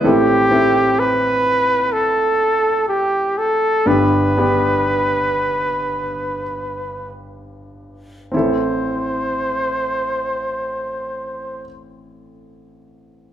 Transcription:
0.04 A1 A2 C4 E4 G4 A4
0.51 C4 E4 A4
0.99 B4
1.93 A4
2.88 G4
3.38 A4
3.86 G1 G2 B3 D4 G4 B4
4.37 B3 D4 G4
8.32 A1 C4 E4 C5
8.36 A4

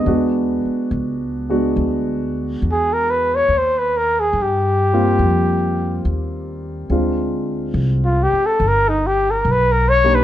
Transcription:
Already playing: D#5
0.06 E2 G#3 B3 D4 F#4
0.65 muted upright bass stroke
0.91 C#2
1.50 G#3 B3 D4 F#4
1.76 D2
2.62 E2
2.71 G#4
2.93 A#4
3.10 B4
3.35 C#5
3.48 D#2
3.58 C5
3.78 B4
3.97 A#4
4.20 G#4
4.33 G2
4.42 G4
4.93 G3 A#3 C4 F4
5.19 F2
6.05 D#2
6.90 D2 G#3 C4 D4 F4
7.74 C2
8.05 F4
8.22 G4
8.33 muted upright bass stroke
8.46 A4
8.60 G1
8.68 A#4
8.89 D#4
9.06 G4
9.31 A#4
9.45 B1
9.51 B4
9.71 A#4
9.89 C#5
10.04 A#3 D4 D#4 G4
10.15 B4

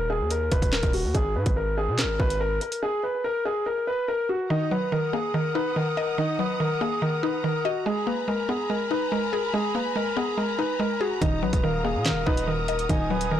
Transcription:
Already playing: D#1
0.10 G#4
0.20 D#2
0.31 A#4, closed hi-hat
0.52 D#1 B4, kick, closed hi-hat
0.62 D#1, kick, closed hi-hat
0.73 A#4, snare, clap
0.83 D#1, kick, closed hi-hat
0.93 F#4, open hi-hat
1.04 D#2
1.15 G#1 G#4, kick, closed hi-hat
1.36 G#2 B4
1.46 G#1, kick, closed hi-hat
1.57 A#4
1.78 G#4
1.88 B2
1.98 A#4, snare, clap, closed hi-hat
2.04 G#1
2.20 G#1 B4, kick
2.30 closed hi-hat
2.40 A#4
2.61 A#4, closed hi-hat
2.72 closed hi-hat
2.83 G#4
3.03 B4
3.24 A#4
3.45 G#4
3.66 A#4
3.87 B4
4.08 A#4
4.29 F#4
4.50 D#3 D#4 F#5 A#5 D#6
4.71 F#3 B4
4.92 D#3 A#4
5.13 A#3 G#4
5.34 D#3 A#4
5.55 D#4 B4
5.76 D#3 A#4
5.97 A#4 D#5
6.18 D#3 D#4
6.39 F#3 B4
6.60 D#3 A#4
6.81 A#3 G#4
7.02 D#3 A#4
7.23 D#4 B4
7.44 D#3 A#4
7.65 F#4 D#5
7.86 G#3 G#4 G#5 B5
8.07 A#3 B4
8.28 G#3 A#4
8.49 B3 G#4
8.70 G#3 A#4
8.91 D#4 B4
9.12 G#3 A#4
9.33 G#4 A#4
9.54 G#3 G#4
9.75 A#3 B4
9.96 G#3 A#4
10.17 B3 G#4
10.37 G#3 A#4
10.59 D#4 B4
10.80 G#3 A#4
11.01 F#4 G#4
11.22 D#1 D#3 D#4 F#4 D#6, kick, closed hi-hat
11.42 A#1 F#3 B4
11.53 D#1, kick, closed hi-hat
11.64 D#3 A#4 F5
11.84 A#3 G#4
11.95 A#2
12.05 D#3 A#4, snare, clap, closed hi-hat
12.11 D#1
12.26 D#1 D#4 B4 D#5, kick
12.37 closed hi-hat
12.47 D#3 A#4
12.68 A#4 D#5, closed hi-hat
12.79 closed hi-hat
12.89 D#1 D#3 D#4 G#5, kick, closed hi-hat
13.10 F#3 B4
13.21 closed hi-hat
13.31 D#3 A#4

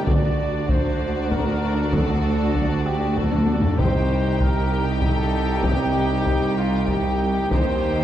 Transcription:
0.05 D2 D3 D4 F#4 D5, taiko
0.69 C5, taiko
1.31 A#4, taiko
1.93 A4, taiko
2.55 taiko
2.85 G4
3.16 A4, taiko
3.32 taiko high
3.46 taiko high
3.63 taiko low
3.78 C2 G3 D#4 G4 C5 G5, taiko
4.40 A#4, taiko
5.02 A4, taiko
5.64 G4, taiko
6.26 taiko
6.58 F4
6.88 G4, taiko
7.50 D#2 G3 D#4 G4 C5 G5, taiko

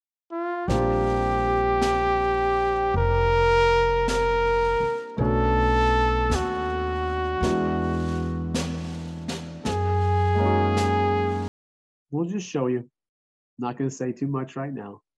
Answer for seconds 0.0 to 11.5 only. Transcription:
0.32 F4
0.68 A#1 G3 A#3 C4 D4 F4 G4, brush sweep, snare
1.81 brush sweep, snare, hi-hat pedal
2.94 F1 A#4, brush sweep
4.08 A#4, brush sweep, snare, hi-hat pedal
4.80 muted upright bass stroke
5.17 B1 A3 B3 C#4 A4, brush sweep
5.21 D4 F#4
6.30 D#2, brush sweep, snare, hi-hat pedal
6.35 F#4
7.41 E2 G#3 B3 D4 E4 F#4, brush sweep, snare
8.54 brush sweep, snare, hi-hat pedal
9.28 snare
9.65 F#2 G#4, brush sweep, snare
10.35 G#3 A#3
10.40 C#4 D#4
10.45 F#4
10.77 brush sweep, snare, hi-hat pedal

